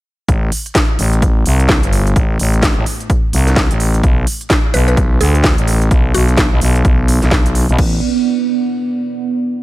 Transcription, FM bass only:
0.29 0.50 A1 loud
0.99 1.44 A1 loud
1.46 1.81 C2 loud
1.83 2.15 G1 loud
2.16 2.38 A1 loud
2.40 2.75 A1 loud
2.77 2.85 A1 loud
3.33 3.68 C2 loud
3.71 4.02 A1 medium
4.04 4.25 B1 loud
4.74 5.19 B1 loud
5.21 5.56 D2 loud
5.58 5.90 A1 loud
5.91 6.13 B1 loud
6.15 6.50 B1 loud
6.52 6.60 B1 loud
6.61 6.83 B1 loud
6.85 7.20 B1 loud
7.22 7.67 B1 loud
7.69 7.77 B1 loud
7.79 8.00 A1 loud

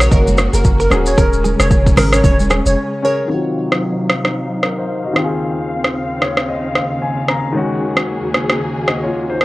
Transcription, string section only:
0.00 1.14 C#3 medium
0.00 1.16 A#3 medium
0.00 1.16 F#4 medium
1.18 3.28 C#3 medium
1.18 3.28 G#3 medium
1.18 3.28 C#4 medium
3.30 5.14 C3 medium
3.30 5.14 F#3 medium
3.30 5.14 D#4 medium
3.30 7.51 F5 medium
5.16 9.45 D#2 medium
5.16 9.45 C#3 medium
5.16 7.52 C4 medium
7.55 9.45 A#3 medium
7.55 9.45 F#4 medium
7.55 9.45 G#4 medium

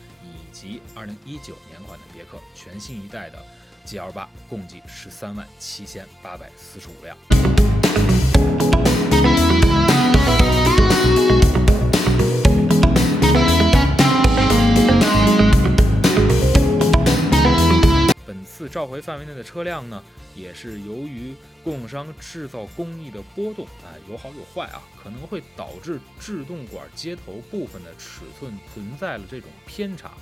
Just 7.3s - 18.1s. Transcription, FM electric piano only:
7.30 8.36 F#3 medium
7.30 8.34 G#3 medium
7.30 8.36 C4 medium
7.30 8.36 D#4 medium
7.30 8.35 G#4 medium
8.34 8.54 E3 medium
8.34 8.55 G#3 medium
8.34 8.55 B3 medium
8.34 8.55 C#4 medium
8.34 8.55 G#4 loud
8.59 9.00 E3 medium
8.59 9.00 G#3 medium
8.59 9.00 B3 medium
8.59 9.01 C#4 medium
8.59 9.01 G#4 loud
9.10 9.92 E3 medium
9.10 9.92 G#3 medium
9.10 9.92 B3 medium
9.10 9.92 C#4 medium
9.10 9.92 G#4 medium
10.39 10.60 B3 medium
10.39 10.60 D#4 medium
10.39 10.60 F#4 medium
10.65 11.05 B3 medium
10.65 11.06 D#4 medium
10.65 11.06 F#4 medium
11.16 11.97 B3 medium
11.16 11.97 D#4 medium
11.16 11.94 G#4 medium
12.07 12.19 F#4 medium
12.19 12.31 A#4 medium
12.32 12.56 B4 medium
12.44 12.64 E3 medium
12.44 12.64 G#3 medium
12.44 12.65 B3 medium
12.44 12.65 C#4 medium
12.44 12.65 G#4 loud
12.69 13.10 E3 medium
12.69 13.10 G#3 medium
12.69 13.11 B3 medium
12.69 13.11 C#4 medium
12.69 13.11 G#4 loud
13.21 14.02 E3 medium
13.21 14.02 G#3 medium
13.21 14.02 B3 medium
13.21 14.02 C#4 medium
13.21 14.02 G#4 medium
14.24 14.65 F#3 medium
14.24 14.65 G#3 medium
14.24 14.66 C4 medium
14.24 14.66 D#4 medium
14.24 14.66 G#4 medium
14.75 15.16 F#3 medium
14.75 15.16 G#3 medium
14.75 15.16 C4 medium
14.75 15.16 D#4 medium
14.75 15.17 G#4 medium
15.26 16.07 F#3 medium
15.26 16.07 G#3 medium
15.26 16.08 C4 medium
15.26 16.08 D#4 medium
15.26 16.04 G#4 medium
16.04 16.16 F#4 medium
16.17 16.29 G#4 medium
16.29 16.41 A#4 medium
16.41 16.66 C5 medium
16.53 16.74 E3 medium
16.53 16.75 G#3 medium
16.53 16.75 B3 medium
16.53 16.75 C#4 medium
16.53 16.75 G#4 loud
16.80 16.86 D#3 medium
16.80 17.21 G#3 medium
16.80 17.21 B3 medium
16.80 17.21 C#4 medium
16.80 17.21 G#4 loud
16.86 17.24 E3 medium
17.31 18.12 E3 medium
17.31 18.12 G#3 medium
17.31 18.12 B3 medium
17.31 18.12 C#4 medium
17.31 18.12 G#4 medium

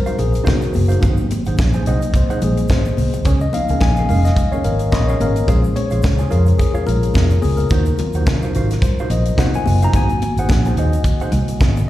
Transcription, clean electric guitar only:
0.06 0.17 D#4 medium
0.06 0.17 F#4 medium
0.06 0.17 C5 medium
0.06 0.18 F5 medium
0.18 muted clean electric guitar stroke soft
0.32 muted clean electric guitar stroke soft
0.44 0.64 D#4 medium
0.44 0.59 F#4 medium
0.44 0.59 C5 medium
0.44 0.58 F5 medium
0.59 muted clean electric guitar stroke soft
0.72 muted clean electric guitar stroke soft
0.88 0.99 D#4 medium
0.88 1.01 F#4 medium
0.88 1.01 C5 medium
0.88 1.01 F5 medium
1.01 1.23 D#4 medium
1.01 1.18 G#4 medium
1.01 1.17 C5 medium
1.01 1.17 F#5 medium
1.19 muted clean electric guitar stroke soft
1.31 muted clean electric guitar stroke soft
1.46 1.58 D#4 medium
1.46 1.58 G#4 soft
1.46 1.58 C5 soft
1.46 1.58 F#5 medium
1.74 1.86 D#4 soft
1.74 1.86 G#4 medium
1.74 1.86 C5 medium
1.74 1.86 G#5 medium
1.87 2.05 D#4 medium
1.87 2.02 G#4 medium
1.87 2.02 C5 loud
1.87 2.01 F#5 loud
2.02 muted clean electric guitar stroke soft
2.15 muted clean electric guitar stroke soft
2.30 2.41 D#4 medium
2.30 2.42 G#4 medium
2.30 2.41 C5 medium
2.30 2.42 F#5 medium
2.42 muted clean electric guitar stroke soft
2.58 muted clean electric guitar stroke soft
2.72 muted clean electric guitar stroke soft
2.86 muted clean electric guitar stroke soft
3.14 muted clean electric guitar stroke soft
3.26 3.44 C#4 medium
3.26 3.41 G#4 medium
3.26 3.41 A#4 medium
3.26 3.41 G#5 medium
3.42 muted clean electric guitar stroke soft
3.55 muted clean electric guitar stroke soft
3.71 3.80 C#4 medium
3.71 3.80 G#4 medium
3.71 3.81 A#4 medium
3.71 3.81 G#5 medium
3.99 4.08 C#4 soft
3.99 4.09 G#4 medium
3.99 4.09 A#4 medium
3.99 4.09 F5 medium
4.09 4.28 C#4 medium
4.09 4.26 G#4 medium
4.09 4.25 A#4 medium
4.09 4.25 F5 medium
4.26 muted clean electric guitar stroke soft
4.39 muted clean electric guitar stroke soft
4.52 4.64 C#4 medium
4.52 4.64 G#4 medium
4.52 4.65 A#4 medium
4.52 4.65 F5 medium
4.65 muted clean electric guitar stroke soft
4.80 muted clean electric guitar stroke soft
4.93 muted clean electric guitar stroke soft
5.10 5.19 C#4 medium
5.10 5.20 G#4 medium
5.10 5.20 A#4 medium
5.10 5.21 F5 medium
5.21 5.35 C#4 medium
5.21 5.36 G#4 medium
5.21 5.35 A#4 medium
5.21 5.35 F5 medium
5.36 muted clean electric guitar stroke soft
5.48 5.66 F4 medium
5.48 5.63 G#4 medium
5.48 5.63 C#5 loud
5.48 5.63 F5 loud
5.64 muted clean electric guitar stroke medium
5.76 muted clean electric guitar stroke soft
5.91 6.02 F4 soft
5.91 6.03 G#4 soft
5.91 6.03 C#5 medium
5.91 6.03 F5 medium
6.03 muted clean electric guitar stroke soft
6.19 6.29 F4 soft
6.19 6.29 G#4 medium
6.19 6.29 C#5 medium
6.19 6.31 G#5 medium
6.30 6.49 F4 medium
6.30 6.47 G#4 medium
6.30 6.46 C#5 medium
6.30 6.46 F5 medium
6.48 muted clean electric guitar stroke medium
6.60 muted clean electric guitar stroke soft
6.74 6.84 F4 medium
6.74 6.84 G#4 medium
6.74 6.85 C#5 loud
6.74 6.86 F5 medium
6.85 muted clean electric guitar stroke soft
7.02 muted clean electric guitar stroke soft
7.14 muted clean electric guitar stroke soft
7.29 muted clean electric guitar stroke soft
7.58 muted clean electric guitar stroke soft
7.71 7.90 D#4 medium
7.71 7.86 F#4 medium
7.71 7.86 C5 medium
7.71 7.85 F#5 loud
7.86 muted clean electric guitar stroke soft
7.98 muted clean electric guitar stroke soft
8.15 8.27 D#4 medium
8.15 8.27 F#4 medium
8.15 8.27 C5 medium
8.15 8.27 F#5 medium
8.43 8.54 D#4 medium
8.43 8.54 F#4 medium
8.43 8.54 C5 medium
8.43 8.55 F5 medium
8.56 8.73 D#4 medium
8.56 8.71 F#4 loud
8.56 8.71 C5 medium
8.56 8.70 F5 loud
8.71 muted clean electric guitar stroke soft
8.84 muted clean electric guitar stroke soft
9.00 9.11 D#4 medium
9.00 9.11 F#4 medium
9.00 9.11 C5 medium
9.00 9.12 F5 medium
9.12 muted clean electric guitar stroke soft
9.26 muted clean electric guitar stroke soft
9.38 9.56 D#4 medium
9.38 9.54 F#4 medium
9.38 9.54 C5 medium
9.38 9.53 F5 medium
9.54 muted clean electric guitar stroke medium
9.67 muted clean electric guitar stroke soft
9.82 9.92 D#4 medium
9.82 9.94 F#4 medium
9.82 9.94 C5 medium
9.82 9.94 F5 medium
9.94 10.12 D#4 medium
9.94 10.10 G#4 medium
9.94 10.09 C5 medium
9.94 10.09 F#5 loud
10.10 muted clean electric guitar stroke medium
10.22 muted clean electric guitar stroke soft
10.39 10.50 D#4 medium
10.39 10.50 G#4 medium
10.39 10.50 C5 medium
10.39 10.50 F#5 medium
10.66 10.76 D#4 medium
10.66 10.77 G#4 medium
10.66 10.77 C5 medium
10.66 10.77 G#5 medium
10.78 10.96 D#4 medium
10.78 10.94 G#4 medium
10.78 10.94 C5 medium
10.78 10.94 F#5 loud
10.95 muted clean electric guitar stroke medium
11.06 muted clean electric guitar stroke soft
11.21 11.32 D#4 medium
11.21 11.32 G#4 medium
11.21 11.33 C5 medium
11.21 11.33 F#5 loud
11.33 muted clean electric guitar stroke soft
11.49 muted clean electric guitar stroke soft
11.62 muted clean electric guitar stroke soft
11.77 muted clean electric guitar stroke soft

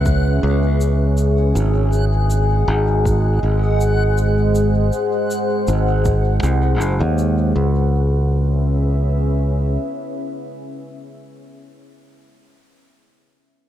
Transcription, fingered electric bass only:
0.00 0.40 C#2 medium
0.43 1.52 C#2 medium
1.55 2.65 G#1 medium
2.68 3.39 G#1 medium
3.43 4.90 G#1 medium
5.68 6.40 G#1 medium
6.43 6.81 C2 medium
6.81 7.02 F#1 medium
7.00 7.52 D#2 medium
7.56 9.77 C#2 medium

